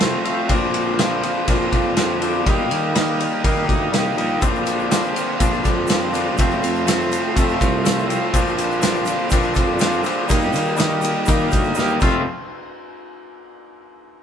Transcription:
Already playing: tuba C2
0.00 overdriven electric guitar F3 A3 C4 F4, snare, ride
0.24 overdriven electric guitar F3 A3 C4 F4, ride
0.49 tuba A#1, overdriven electric guitar A#2 D3 A#3 D4 F4, clean electric guitar F3 C4, kick, ride
0.74 ride
0.98 overdriven electric guitar A#2 D3 A#3 D4 F4, clean electric guitar F3 C4, snare, ride
1.23 overdriven electric guitar A#3 D4 F4, ride
1.48 tuba A#1, overdriven electric guitar D3 A#3 D4 F4, clean electric guitar F3 C4, kick, ride
1.72 tuba F2, clean electric guitar C4 D4, kick, ride
1.96 overdriven electric guitar D3 A#3 D4 F4, clean electric guitar F3 C4, snare, ride
2.21 overdriven electric guitar A#3 D4 F4, clean electric guitar C4, ride
2.46 tuba D#2, overdriven electric guitar D#3 A#3 D#4 G4, clean electric guitar G3, kick, ride
2.70 tuba D#3, ride
2.94 overdriven electric guitar D#3 A#3 D#4 G4, clean electric guitar G3, snare, ride
3.19 overdriven electric guitar A#3 D#4 G4, ride
3.43 overdriven electric guitar D#3 A#3 D#4 G4, tuba D#3, clean electric guitar G3, kick, ride
3.67 tuba D2, clean electric guitar A#3 D#4, kick, ride
3.91 tuba C2, overdriven electric guitar D#3 A#3 D#4 G4, clean electric guitar G3, snare, ride
4.16 tuba A#1, overdriven electric guitar A#3 D#4 G4, ride
4.41 tuba A#1, overdriven electric guitar A#2 D3 A#3 D4 F4, clean electric guitar F3 C4, string machine A#4 D5 C6, kick, ride, shaker
4.55 shaker
4.66 ride, shaker
4.79 shaker
4.90 overdriven electric guitar A#2 D3 A#3 D4 F4, clean electric guitar F3 C4, snare, ride, shaker
5.04 shaker
5.15 overdriven electric guitar A#3 D4 F4, ride, shaker
5.39 tuba A#1, overdriven electric guitar D3 A#3 D4 F4, clean electric guitar F3 C4, kick, ride, shaker
5.53 shaker
5.64 tuba F2, clean electric guitar C4 D4, kick, ride, shaker
5.87 overdriven electric guitar D3 A#3 D4 F4, clean electric guitar F3 C4, snare, ride, shaker
6.01 shaker
6.13 overdriven electric guitar A#3 D4 F4, clean electric guitar C4, ride, shaker
6.37 tuba F1, overdriven electric guitar F2 C3 F3 A3 C4 F4, string machine A4 F5 C6, kick, ride, shaker
6.51 shaker
6.62 tuba F2, ride, shaker
6.75 shaker
6.86 overdriven electric guitar F2 C3 F3 A3 C4 F4, snare, ride, shaker
7.00 shaker
7.10 overdriven electric guitar F3 A3 C4 F4, ride, shaker
7.35 tuba F2, overdriven electric guitar F3 A3 C4 F4, kick, ride, shaker
7.49 shaker
7.61 tuba C2, clean electric guitar A3 C4, kick, ride, shaker
7.84 overdriven electric guitar F3 A3 C4 F4, snare, ride, shaker
7.98 shaker
8.08 overdriven electric guitar F3 A3 C4 F4, ride, shaker
8.32 tuba A#1, overdriven electric guitar A#2 D3 A#3 D4 F4, clean electric guitar F3 C4, string machine A#4 D5, kick, ride, shaker
8.47 shaker
8.58 ride, shaker
8.71 shaker
8.81 overdriven electric guitar A#2 D3 A#3 D4 F4, clean electric guitar F3 C4, snare, ride, shaker
8.95 shaker
9.05 overdriven electric guitar A#3 D4 F4, ride, shaker
9.30 tuba A#1, overdriven electric guitar D3 A#3 D4 F4, clean electric guitar F3 C4, kick, ride, shaker
9.42 shaker
9.55 tuba F2, clean electric guitar C4 D4, kick, ride, shaker
9.79 overdriven electric guitar D3 A#3 D4 F4, clean electric guitar F3 C4, snare, ride, shaker
9.92 shaker
10.04 overdriven electric guitar A#3 D4 F4, clean electric guitar C4, ride, shaker
10.27 tuba D#2, overdriven electric guitar D#3 A#3 D#4 G4, clean electric guitar G3, string machine G4 D#5 A#5, kick, ride, shaker
10.41 shaker
10.53 tuba D#3, ride, shaker
10.65 shaker
10.77 overdriven electric guitar D#3 A#3 D#4 G4, clean electric guitar G3, snare, ride, shaker
10.89 shaker
11.02 overdriven electric guitar A#3 D#4 G4, ride, shaker
11.26 overdriven electric guitar D#3 A#3 D#4 G4, tuba D#3, clean electric guitar G3, kick, ride, shaker
11.51 tuba D2, clean electric guitar A#3 D#4, kick, ride, shaker
11.63 shaker
11.75 tuba D#2, overdriven electric guitar D#3 A#3 D#4 G4, clean electric guitar G3, snare, shaker
11.88 shaker
11.99 tuba F1, overdriven electric guitar F2 C3 F3 A3 C4 F4, string machine F3 C4 A4, kick, crash, shaker

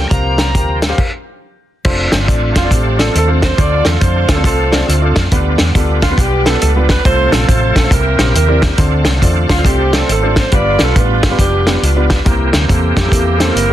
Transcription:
Already playing: tonewheel organ F3 A#3 G4
0.10 fingered electric bass C2, grand piano C3 G4 A#4 C5 F5, tonewheel organ C4, electric slide guitar A#5, kick, closed hi-hat
0.38 snare, closed hi-hat
0.54 fingered electric bass D2, grand piano G4 A#4 C5 G5, kick, closed hi-hat
0.82 snare, closed hi-hat
0.89 grand piano G4 A#4 C5 F5
0.98 kick, crash
1.85 fingered electric bass F1, tonewheel organ A3 C4 D4 F4, grand piano C4 D4 F4 A4 C5, kick, crash
2.12 fingered electric bass G1, snare, closed hi-hat
2.27 fingered electric bass A1, grand piano C4 D4 F4 A4 D5, kick, closed hi-hat
2.55 fingered electric bass F1, saxophone section F4, kick, snare, closed hi-hat
2.63 grand piano C4 D4 F4 A4 D5
2.71 fingered electric bass A1, saxophone section C4 D4 G4, kick, closed hi-hat
2.98 grand piano C4 D4 F4 A4 D5, saxophone section A4, snare, closed hi-hat
3.15 fingered electric bass D#2, saxophone section A4, closed hi-hat
3.27 grand piano C4 D4 F4 A4 C5
3.42 saxophone section C5, kick, snare, closed hi-hat
3.57 fingered electric bass D2, grand piano D3 C4 D4 F4 A4 C5, saxophone section F4 A4 D5, kick, closed hi-hat
3.85 fingered electric bass E2, saxophone section A4, snare, closed hi-hat
4.00 fingered electric bass F2, grand piano C4 D4 F4 A4 C5, saxophone section C5, kick, closed hi-hat
4.28 fingered electric bass D2, saxophone section A4, kick, snare, closed hi-hat
4.36 grand piano C4 D4 F4 A4 C5
4.44 fingered electric bass C2, saxophone section C4 F4 A4, kick, closed hi-hat
4.71 grand piano C4 D4 F4 A4 D5, snare, closed hi-hat
4.88 fingered electric bass D2, saxophone section A3 C4 F4, closed hi-hat
5.02 grand piano C4 D4 F4 A4 D5
5.16 fingered electric bass F2, kick, snare, closed hi-hat
5.31 fingered electric bass D2, grand piano D3 B3 D4 F4 G4 B4, tonewheel organ G3 B3, kick, closed hi-hat
5.58 fingered electric bass E2, snare, closed hi-hat
5.75 fingered electric bass D2, grand piano B3 D4 F4 G4 A4, kick, closed hi-hat
6.02 saxophone section F4, kick, snare, closed hi-hat
6.10 grand piano B3 D4 F4 G4 B4
6.18 fingered electric bass B1, saxophone section B3 G4, kick, closed hi-hat
6.45 grand piano B3 D4 F4 G4 B4, saxophone section A4, snare, closed hi-hat
6.61 fingered electric bass C#2, saxophone section A4, closed hi-hat
6.76 grand piano B3 D4 F4 G4 B4
6.89 saxophone section B4, kick, snare, closed hi-hat
7.05 fingered electric bass C2, grand piano C3 A3 C4 F4 A4 C5, tonewheel organ F3 A3 C4 A4, saxophone section F4 A4 C5, kick, closed hi-hat
7.32 fingered electric bass A#1, saxophone section A4, snare, closed hi-hat
7.48 fingered electric bass A1, grand piano A3 C4 F4 A4 C5, saxophone section C5, kick, closed hi-hat
7.76 fingered electric bass A#1, saxophone section A4, kick, snare, closed hi-hat
7.84 grand piano A3 C4 F4 A4 C5
7.91 fingered electric bass C2, grand piano C3, tonewheel organ A#3 C4 E4 G4, saxophone section E4 G4 A#4, kick, closed hi-hat
8.19 fingered electric bass A#1, grand piano C4 E4 G4 A#4 C5, snare, closed hi-hat
8.35 fingered electric bass D#2, saxophone section E4 G4 A#4, closed hi-hat
8.48 grand piano C4 E4 G4 A#4 D5
8.62 kick, snare, closed hi-hat
8.78 fingered electric bass D2, grand piano D3 C4 D4 F4 A4 C5, tonewheel organ A3 D4 F4, kick, closed hi-hat
9.05 fingered electric bass C2, snare, closed hi-hat
9.22 fingered electric bass E2, grand piano C4 D4 F4 A4 D5, kick, closed hi-hat
9.49 fingered electric bass D2, saxophone section F4, kick, snare, closed hi-hat
9.58 grand piano C4 D4 F4 A4 C5
9.65 fingered electric bass C2, saxophone section C4 G4, kick, closed hi-hat
9.93 grand piano C4 D4 F4 A4 D5, saxophone section A4, snare, closed hi-hat
10.09 fingered electric bass G#1, saxophone section A4, closed hi-hat
10.23 grand piano C4 D4 F4 A4 C5
10.36 saxophone section C5, kick, snare, closed hi-hat
10.52 fingered electric bass G1, grand piano G2 B3 D4 F4 G4 B4, tonewheel organ G3 B3, saxophone section F4 B4 D5, kick, closed hi-hat
10.79 fingered electric bass B1, snare, closed hi-hat
10.83 saxophone section A4
10.95 fingered electric bass A1, grand piano B3 D4 F4 G4 B4, saxophone section B4, kick, closed hi-hat
11.23 saxophone section G4, kick, snare, closed hi-hat
11.31 grand piano B3 D4 F4 G4 B4
11.38 fingered electric bass F1, saxophone section B3 D4 G4, kick, closed hi-hat
11.66 grand piano B3 D4 F4 G4 B4, snare, closed hi-hat
11.83 fingered electric bass C#2, saxophone section B3 D4 F4, closed hi-hat
11.96 grand piano B3 D4 F4 G4 B4
12.10 kick, snare, closed hi-hat
12.25 fingered electric bass C2, grand piano C3 A#3 C4 E4 G4 A#4, tonewheel organ E3 A#3 C4 G4, kick, closed hi-hat
12.53 fingered electric bass D2, snare, closed hi-hat
12.68 fingered electric bass E2, grand piano A#3 C4 E4 G4 A4, kick, closed hi-hat
12.97 fingered electric bass F2, saxophone section A#3 E4 G4, kick, snare, closed hi-hat
13.04 grand piano A#3 C4 E4 G4 A4
13.12 fingered electric bass E2, kick, closed hi-hat
13.39 grand piano A#3 C4 E4 G4 C5, saxophone section A4, snare, closed hi-hat
13.54 fingered electric bass F#1, saxophone section A#4, closed hi-hat
13.69 grand piano A#3 C4 E4 G4 A#4

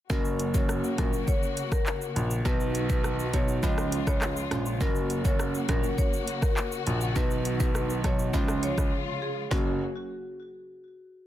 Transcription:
0.10 grand piano F#1, string section C#3 A#3 F#4, synth pluck F#3 A#3 C#4 F#4, marimba A#4, kick, shaker
0.25 shaker
0.39 closed hi-hat, shaker
0.54 synth pluck F#3 A#3 C#4 F#4, marimba C#5, kick, shaker
0.69 cross-stick, shaker
0.84 shaker
0.98 grand piano A#1, synth pluck F#3 A#3 C#4 F#4, marimba A#4, kick, cross-stick, closed hi-hat, shaker
1.13 shaker
1.28 marimba C#5, kick, shaker
1.43 shaker
1.57 closed hi-hat, shaker
1.72 marimba A#4, kick, cross-stick, shaker
1.86 clap, shaker
2.02 shaker
2.16 grand piano A#1, closed hi-hat, shaker
2.31 shaker
2.45 grand piano B1, string section D#3 B3 F#4, synth pluck F#3 B3 D#4 F#4, marimba B4, kick, shaker
2.60 shaker
2.75 closed hi-hat, shaker
2.89 synth pluck F#3 B3 D#4 F#4, marimba B4, kick, shaker
3.04 cross-stick, shaker
3.19 shaker
3.33 grand piano B1, synth pluck F#3 B3 D#4 F#4, marimba C#5, kick, closed hi-hat, shaker
3.48 shaker
3.63 grand piano C#2, string section C#3 G#3 F4, synth pluck F3 G#3 C#4 F4, marimba D#5, kick, shaker
3.78 cross-stick, shaker
3.92 closed hi-hat, shaker
4.07 grand piano C#2, marimba C#5, kick, cross-stick, shaker
4.22 cross-stick, clap, shaker
4.37 shaker
4.51 grand piano A#1, synth pluck F3 G#3 C#4 F4, cross-stick, closed hi-hat, shaker
4.66 shaker
4.81 grand piano F#1, synth pluck F#3 A#3 C#4 F#4, string section A#3 F#4, marimba A#4, kick, shaker
4.95 shaker
5.10 closed hi-hat, shaker
5.25 synth pluck F#3 A#3 C#4 F#4, marimba C#5, kick, shaker
5.40 cross-stick, shaker
5.55 shaker
5.69 grand piano A#1, synth pluck F#3 A#3 C#4 F#4, marimba A#4, kick, cross-stick, closed hi-hat, shaker
5.84 shaker
5.98 marimba C#5, kick, shaker
6.13 shaker
6.27 closed hi-hat, shaker
6.42 marimba A#4, kick, cross-stick, shaker
6.57 clap, shaker
6.72 shaker
6.87 grand piano A#1, closed hi-hat, shaker
7.01 shaker
7.16 grand piano B1, string section D#3 B3, synth pluck F#3 B3 D#4 F#4, marimba B4, kick, shaker
7.31 shaker
7.45 closed hi-hat, shaker
7.60 synth pluck F#3 B3 D#4 F#4, marimba B4, kick, shaker
7.75 cross-stick, shaker
7.90 shaker
8.04 grand piano B1, synth pluck F#3 B3 D#4 F#4, marimba C#5, kick, cross-stick, closed hi-hat, shaker
8.19 shaker
8.33 grand piano C#2, string section C#3 G#3 F4, synth pluck F3 G#3 C#4 F4, kick, shaker
8.48 cross-stick, shaker
8.63 marimba C#5, closed hi-hat, shaker
8.78 grand piano C#2, kick, cross-stick, shaker
9.22 marimba G#4
9.51 grand piano F#1, string section C#3 A#3 F#4, synth pluck F#3 A#3 C#4 F#4, marimba F#4, kick, snare

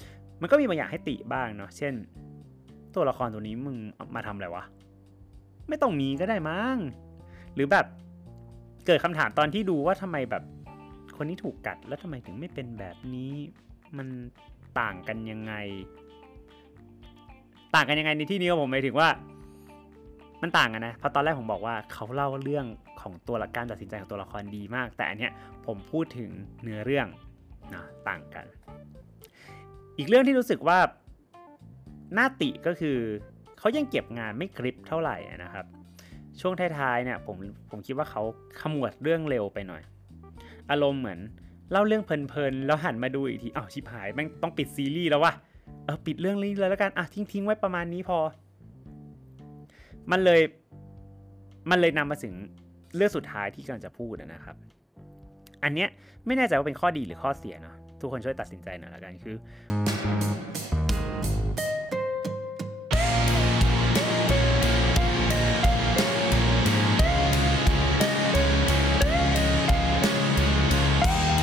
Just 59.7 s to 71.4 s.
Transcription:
Already playing: picked electric bass G#2, steel-string acoustic guitar D#3
59.86 steel-string acoustic guitar G#2 D#3, snare, closed hi-hat
60.04 picked electric bass G#2
60.21 steel-string acoustic guitar G#2 D#3, closed hi-hat
60.55 steel-string acoustic guitar G#2 D#3, closed hi-hat
60.72 picked electric bass D#2
60.89 steel-string acoustic guitar G#2 D#3 G#3, kick, closed hi-hat
61.22 picked electric bass G#1, steel-string acoustic guitar G#2 D#3, closed hi-hat
61.57 steel-string acoustic guitar G#2 D#3, clean electric guitar D#5, closed hi-hat
61.91 steel-string acoustic guitar G#2 D#3, clean electric guitar C5
62.24 steel-string acoustic guitar G#2 D#3
62.59 steel-string acoustic guitar G#2 D#3
62.92 picked electric bass A#1, distorted electric guitar A#2 F3 A#3 C#4, clean electric guitar F5, kick, crash
63.26 distorted electric guitar F3 A#3 C#4, ride
63.41 clean electric guitar D#5
63.61 picked electric bass A#1, kick, ride
63.93 distorted electric guitar A#2 F3 A#3 C#4, clean electric guitar D#5, snare, ride
64.28 picked electric bass A#1, distorted electric guitar A#2 F3 A#3 C#4, clean electric guitar C#5, ride
64.62 picked electric bass A#1, distorted electric guitar A#2 F3 A#3 C#4, ride
64.95 picked electric bass A#1, distorted electric guitar A#2 F3 A#3 C#4, clean electric guitar F5, kick, ride
65.30 distorted electric guitar F3 A#3 C#4, clean electric guitar D#5, ride
65.63 picked electric bass A#1, clean electric guitar F5, kick, ride
65.96 distorted electric guitar A#2 F3 A#3 C#4, clean electric guitar C#5, snare, ride
66.31 picked electric bass A#1, distorted electric guitar A#2 F3 A#3 C#4, ride
66.62 picked electric bass G#2, distorted electric guitar C#4, clean electric guitar C5, ride
66.66 distorted electric guitar A#2 F3 A#3
66.99 picked electric bass C#2, distorted electric guitar C#3 F3 G#3 C#4, clean electric guitar F5, kick, ride
67.32 distorted electric guitar F3 G#3 C#4, ride
67.66 picked electric bass C#2, kick, ride
68.00 distorted electric guitar C#3 F3 G#3 C#4, clean electric guitar D#5, snare, ride
68.34 picked electric bass C#2, distorted electric guitar C#3 F3 G#3 C#4, clean electric guitar C#5, ride
68.68 picked electric bass C#2, distorted electric guitar C#3 F3 G#3 C#4, ride
69.01 picked electric bass C#2, distorted electric guitar C#3 F3 G#3 C#4, clean electric guitar F5, kick, ride
69.35 distorted electric guitar F3 G#3 C#4, clean electric guitar D#5, ride
69.68 picked electric bass C#2, clean electric guitar F5, kick, ride
70.01 distorted electric guitar C#3 F3 G#3 C#4, clean electric guitar C#5, snare, ride
70.36 picked electric bass C#2, distorted electric guitar C#3 F3 G#3 C#4, ride
70.70 picked electric bass C#2, distorted electric guitar C#3 F3 G#3 C#4, ride
71.02 picked electric bass D#2, distorted electric guitar D#3 G3 A#3 D#4, clean electric guitar G5, kick, crash
71.37 distorted electric guitar G3 A#3 D#4, ride

